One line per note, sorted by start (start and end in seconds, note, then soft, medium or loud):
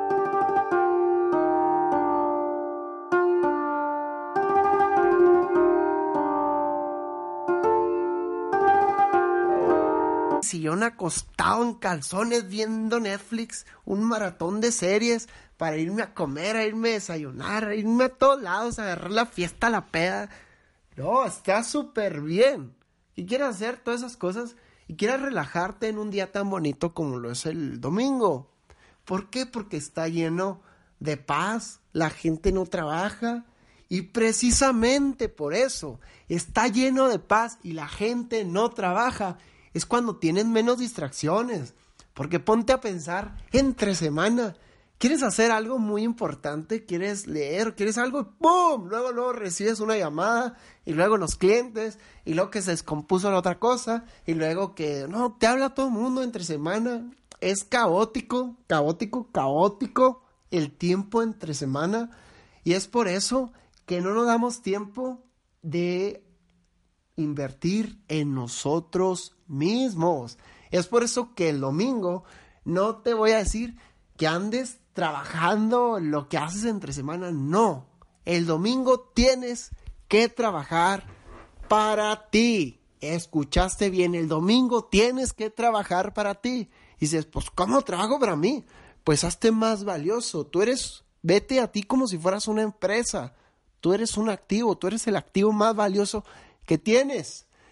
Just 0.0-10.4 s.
0.00 1.38 D4 medium
0.00 2.15 A4 medium
0.10 0.17 G4 medium
0.17 0.25 G4 medium
0.25 0.32 G4 medium
0.33 0.41 G4 medium
0.41 0.48 G4 medium
0.49 0.56 G4 medium
0.56 3.70 G4 medium
0.71 3.11 F4 medium
1.32 1.98 D#4 medium
1.92 3.42 D4 medium
3.12 4.96 F4 medium
3.43 5.61 D4 medium
4.36 4.42 G4 medium
4.42 4.49 G4 medium
4.49 4.55 G4 medium
4.55 4.63 G4 medium
4.64 4.72 G4 medium
4.73 4.79 G4 medium
4.79 7.94 G4 medium
4.96 5.02 F4 medium
5.03 5.11 F4 medium
5.11 5.19 F4 medium
5.19 5.25 F4 medium
5.26 5.34 F4 medium
5.34 5.42 F4 medium
5.42 7.48 F4 medium
5.55 6.20 D#4 medium
6.14 9.55 D4 medium
7.48 9.13 F4 medium
7.63 9.62 A4 medium
8.53 8.60 G4 medium
8.61 8.67 G4 medium
8.67 8.73 G4 medium
8.74 8.81 G4 medium
8.81 8.88 G4 medium
8.89 8.98 G4 medium
8.98 9.65 G4 medium
9.13 9.67 F4 medium
9.43 10.43 F5 soft
9.43 10.43 G5 soft
9.49 9.76 D5 soft
9.49 10.37 D#5 soft
9.56 10.43 C5 soft
9.61 10.43 A4 soft
9.61 10.43 A#4 soft
9.65 10.43 F4 medium
9.65 10.43 G4 soft
9.70 10.37 D#4 medium
10.31 10.43 D4 medium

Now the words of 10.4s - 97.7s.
sillón acostado en calzones viendo Netflix, un maratón de series, para irme a comer, a irme a desayunar, a irme a todos lados, a agarrar la fiesta, la peda. No, está súper bien. Y quieres hacer todas esas cosas y quieres relajarte en un día tan bonito como lo es el domingo. ¿Por qué? Porque está lleno de paz, la gente no trabaja y precisamente por eso está lleno de paz y la gente no trabaja. Es cuando tienen menos distracciones. Porque ponte a pensar entre semana quieres hacer algo muy importante, quieres leer, quieres algo, ¡pum! Luego, luego recibes una llamada y luego los clientes y luego que se descompuso la otra cosa y luego que, no, te habla todo el mundo entre semana. Es caótico, caótico, caótico el tiempo entre semana y es por eso que no nos damos tiempo de invertir en nosotros mismos. Es por eso que el domingo no te voy a decir que andes trabajando lo que haces entre semana. No. El domingo tienes que trabajar para ti. Escuchaste bien, el domingo tienes que trabajar para ti. Y dices, pues ¿cómo trabajo para mí? Pues hazte más valioso. Tú eres, vete a ti como si fueras una empresa. Tú eres un activo, tú eres el activo más valioso que tienes.